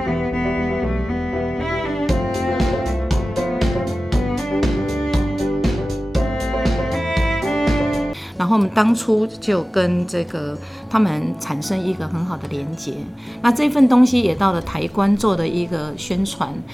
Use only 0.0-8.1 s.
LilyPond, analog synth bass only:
\new Staff \with { instrumentName = "Analog synth bass" } { \clef bass \time 4/4 \key a \minor \tempo 4 = 118 e,,8 e,,8 e,,8 b,,8 e,,8 e,,8 e,,8 g,,8 | f,,8 f,,8 f,,8 c,8 f,,8 f,,8 f,,8 f,,8 | g,,8 g,,8 g,,8 d,8 g,,8 g,,8 g,,8 g,,8 | a,,8 a,,8 a,,8 e,8 a,,8 a,,8 a,,8 f,,8 | }